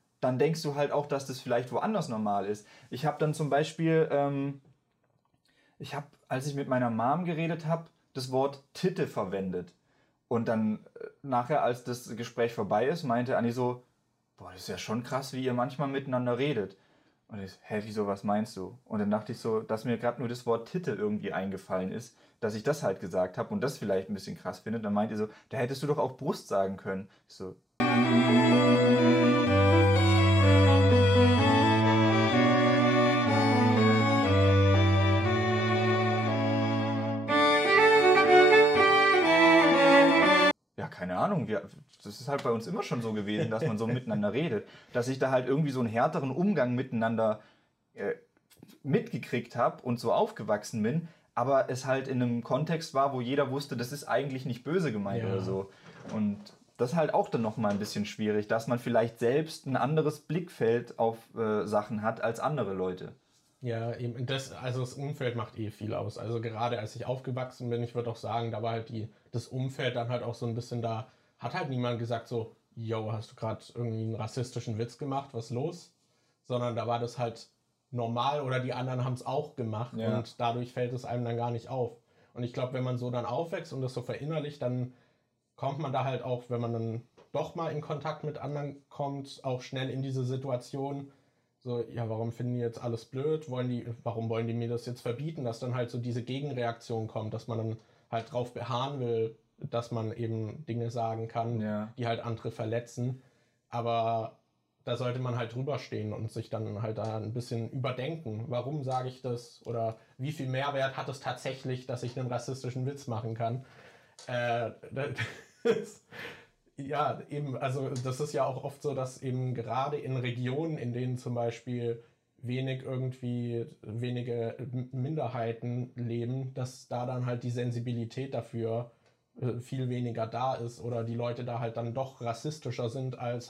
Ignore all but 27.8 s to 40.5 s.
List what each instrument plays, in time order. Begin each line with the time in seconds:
Already playing: cello B2, viola D4, violin G5
27.80 violin F#4
28.04 viola E4, violin G4 E5
28.28 violin A4
28.52 viola D4, violin B4
28.75 viola B3
28.99 viola E4, violin D5
29.23 viola D4
29.47 cello G2, viola D4, violin B4 G5
29.72 viola E4
29.95 viola E4, violin C#5 F#5
30.19 violin E5
30.43 viola D4, violin B4
30.67 viola C#4
30.91 viola B3, violin E5
31.15 viola B3
31.38 cello A2, viola C#4, violin A4
31.62 viola E4
31.85 violin A4 C#5
32.09 violin G4
32.32 cello B2, viola D4, violin F#4
32.80 violin F#4 D5
33.28 cello A2, viola C#4, violin A4 F#5
33.51 viola B3
33.76 viola A3, violin C#5 F#5
34.00 viola C#4
34.24 cello G2, viola D4, violin B4 E5
34.48 violin D5
34.74 viola E4, violin G4
34.99 viola E4
35.24 cello A2, viola F#4, violin F#4 D5
36.27 viola C#4, violin E4 C#5
37.29 viola D3, cello D4, violin D5 F#5
37.67 cello G4, violin G5
37.78 cello A4, violin F#5 A5
38.02 cello F#4, violin F#5
38.16 cello G4, violin G5
38.27 cello F#4, violin F#5
38.51 cello A4, violin A5
38.76 cello G4, violin G5
39.14 cello F#4, violin F#5
39.25 viola E3, cello E4, violin E5 A5
39.62 cello D4, violin D5
39.73 cello C#4, violin C#5 A5
40.11 cello E4, violin E5
40.23 viola F#3, cello D4, violin D5 A5